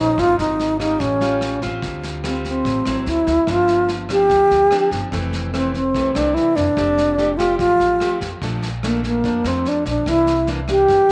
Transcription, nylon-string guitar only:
Already playing: F3 C#4 G#4 C5
0.18 G#2 F#3 C4 D#4
0.80 G3 C#4 F4
1.00 A2
1.21 G3 C#4 F4
1.62 G3 C4 F4
1.83 D3
2.24 G3 C4 F4
2.66 A2
2.86 F#3 C4 E4
3.48 G2 F3 C4 D4
4.10 F3 C4 D4
4.30 D3
4.71 F3 C4 D4
5.12 F2 E3 A3 C4
5.54 E3 A3 C4
5.94 C3 E3 A3 C4
6.14 E3 A3 C4
6.77 F3 A3 C4 G4
7.18 A3 C4 G4
7.39 A3 C4 G4
7.60 F3
8.01 A3 C4 G4
8.43 A#2 F3 A3 D4
8.83 F3 A3 D4
9.24 F2 F3 A3 D4
9.46 F3 A3 D4
10.07 C3 E3 A#3 D4
10.48 E3 A#3 D4
10.68 E3 A#3 D4
10.88 G2

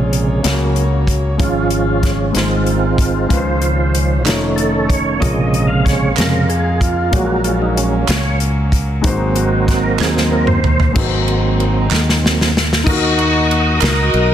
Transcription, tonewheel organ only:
Already playing: C3 C#3 G#3
0.44 F#3 A#3 C#4
1.39 F3 G#3 C#4 F4
2.04 C#4
2.35 D#3 G#3 C4 F4
3.30 D#3 F3 C5
4.25 D#3 A3 C#4
4.56 A4
4.89 C#5
5.20 C3 C#3 G#3 D#5
5.67 F5
5.85 C#5
6.16 C3 C#3 G#3 A#4
6.49 G#4
6.81 F4
7.13 F#3 G#3 A#3 F#4
7.44 F4
7.62 D#4
7.77 C#4
8.10 C#5
9.05 F#3 A#3 C4
9.36 F#4
9.68 F#4
9.83 A#4
10.00 G#4
10.31 F#3 A#3 C4 A#4
10.47 C5
10.94 F#3 A#3 C4
12.23 F#3 A#3 C4
12.86 A#4 D#5 F#5 D#6

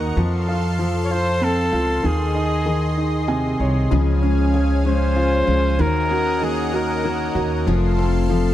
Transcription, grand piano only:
Already playing: D#3 A#3
0.17 F3
0.48 F4
0.79 F3
1.11 F4
1.41 C4
1.72 F4
2.03 D#3
2.35 D#4
2.66 D#3
2.97 D#4
3.28 C3 G#5
3.60 D#4 C#5
3.91 C#3
4.22 C#4
4.54 G#4
4.85 C#4
5.16 F4
5.47 C#4
5.79 D#3
6.11 F#4
6.41 D#3
6.73 F#4
7.04 A#3
7.35 F#4
7.66 F3
7.98 A4
8.30 F3

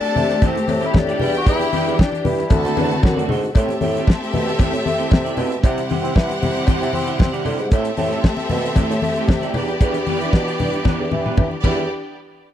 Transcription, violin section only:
Already playing: A4 A5
1.19 G4 G5
2.49 A4 A5
3.54 C4 A4 E5
5.62 C4 G4 F#5
7.73 C4 A4 E5
9.54 B3 G4 D5
11.62 B3 G4 D5

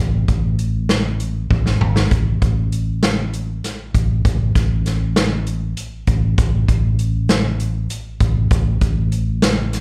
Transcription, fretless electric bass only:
Already playing: A1
0.28 A1
1.51 A1
1.81 G#1
2.11 A1
2.42 A1
3.95 A1
4.25 A1
4.55 A1
6.08 A1
6.38 A1
6.68 A1
8.21 A1
8.51 A1
8.81 A1

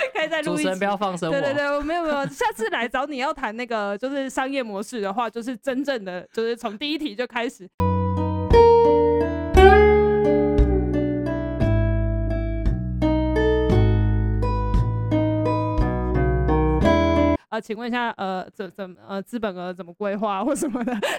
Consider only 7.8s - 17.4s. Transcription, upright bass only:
Already playing: F#2
8.50 E2
9.54 D2
10.58 B1
11.61 G#1
12.65 B1
13.69 G#1
14.74 A1
15.78 B1
16.81 E2

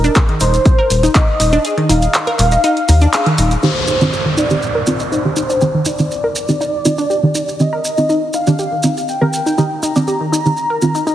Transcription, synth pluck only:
0.04 D4
0.16 G#4
0.29 D#3
0.41 D#4
0.78 A#4
1.03 D#4
1.15 D#4
1.40 D#4
1.53 D4
1.65 G#4
1.77 D#3
1.89 D#4
2.27 A#4
2.52 D#4
2.64 D#4
2.89 D#4
3.02 D4
3.13 G#4
3.26 D#3
3.38 D#4
3.63 D#4
3.88 D#4
4.01 D4
4.13 G4
4.26 D#3
4.37 D#4
4.75 A#4
5.00 D#4
5.12 D#4
5.37 D#4
5.50 D4
5.61 G4
5.74 D#3
5.86 D#4
6.24 A#4
6.49 D#4
6.61 D#4
6.85 D#4
6.98 D4
7.10 G4
7.23 D#3
7.35 D#4
7.73 A#4
7.97 D#4
8.09 D#4
8.34 D#4
8.47 D4
8.59 G4
8.72 D#3
8.84 D#4
9.21 A#4
9.46 D#4
9.58 D#4
9.83 D#4
9.96 D4
10.08 G4
10.21 D#3
10.32 D#4
10.70 A#4
10.95 D#4
11.07 D#4

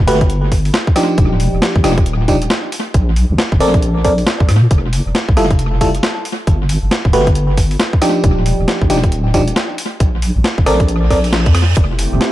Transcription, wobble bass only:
0.07 G1
1.18 D#1
1.53 D#1
1.76 A#1
1.84 D#1
2.94 A#1
3.30 A#1
3.52 F1
3.60 A#1
4.40 A#1
4.49 A#2
4.71 F1
5.06 F1
5.29 C2
5.37 F1
6.47 G1
6.83 G1
7.05 D1
7.13 G1
8.24 D#1
8.59 D#1
8.81 A#1
8.90 D#1
10.00 A#1
10.36 A#1
10.58 F1
10.66 A#1
11.46 F2
11.77 F1
12.12 F1

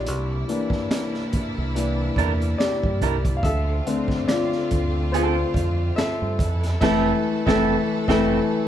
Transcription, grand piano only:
Already playing: G4 D5
0.48 E3 A#3 D4
1.75 E3 A#3 D4
2.58 G4 D5
3.37 F5
3.43 A4 E5
3.86 D3 A3 C4
4.28 F4 D5
5.12 F4 C5
5.96 A4 E5
6.81 E3 A3 A4 E5
7.46 E3 A3 A4 E5
8.08 E3 A3 A4 E5

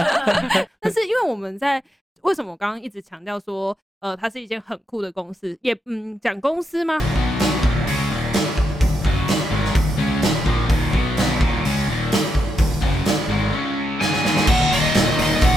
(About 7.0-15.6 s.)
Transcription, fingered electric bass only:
Already playing: D#1
7.16 B1
7.64 D#1
7.87 C#2
8.12 D#1
8.81 D#1
9.05 F#1
9.28 muted fingered electric bass stroke
9.51 G#1
9.75 D#1
9.98 C#2
10.23 D#1
10.47 A#1
10.69 D#1
10.94 B1
11.41 D#1
11.66 C#2
11.88 D#1
12.59 D#1
12.82 F#1
13.05 muted fingered electric bass stroke
13.28 G#1
14.48 D#1
14.72 D#1
14.95 D#1
15.19 D#1
15.42 D#1

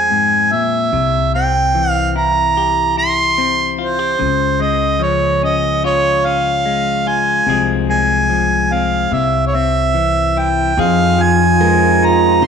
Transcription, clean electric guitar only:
Already playing: F2 F3 G#3 C4 G#4
0.11 G#2
0.52 A#2
0.93 C3
1.36 C4
1.75 E3
2.16 E4
2.57 G4
2.97 E4
3.38 C4
3.79 F4
3.99 G4
4.19 C#3
4.60 G#3
4.99 F3
5.43 C#4
5.84 F4
6.26 C#4
6.66 G#3
7.07 F4
7.46 C3 F3 G#3 C4 G#4
7.90 G#3
8.30 F3
8.72 C4
9.12 C3
9.55 C4
9.94 E3
10.37 E4
10.78 F2 G#4
11.18 F3
11.60 G#3
12.02 D#4
12.42 C3

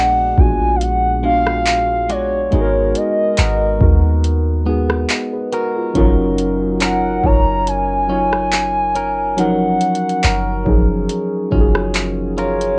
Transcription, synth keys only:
Already playing: G#3 B3 D4 F#4 G#4
0.36 G#3 B3 D4 F4 F#4
1.22 G#3 B3 D4 F4 F#4
2.50 G#3 B3 D#4 F#4 G#4
2.61 A#4
3.79 G#3 B3 D#4 F#4 A#4
4.65 G#3 B3 D#4 F#4 G#4
5.10 B4 D#5
5.33 G#4 B4
5.53 F#4 A#4
5.76 F4 G#4
5.93 F3 C#4 D#4 F4
5.97 F#3 A#4
7.22 F#3 C#4 D#4 F4
7.26 C#5
8.08 F#3 C#4 D#4 F4 C#5
9.36 F3 F#3 C#4 D#4 A#4
10.65 F3 F#3 C#4 D#4 G#4
11.51 F#3 C#4 D#4 F4 F#4
11.61 G#4

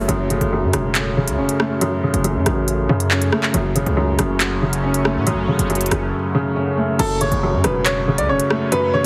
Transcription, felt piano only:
Already playing: F#2 C#3 A3 C#4
0.08 F#2
0.30 C#3
0.53 F#2
0.74 F#2
1.17 C#3
1.38 C#4
1.60 A3
1.81 F#2
2.03 C#3
2.25 F#2
2.47 F#2
2.89 C#3
3.11 C#4
3.32 A3
3.54 F#2
3.75 C#3
3.97 F#2
4.19 F#2
4.62 C#3
4.84 C#4
5.05 A3
5.27 F#2
5.48 C#3
5.70 F#2
5.92 F#2
6.35 C#3
6.56 C#4
6.77 A3
6.99 F#2
7.21 C#3
7.43 F#2
7.64 F#2
8.08 C#3
8.29 C#4
8.50 A3
8.72 F#2
8.94 C#3

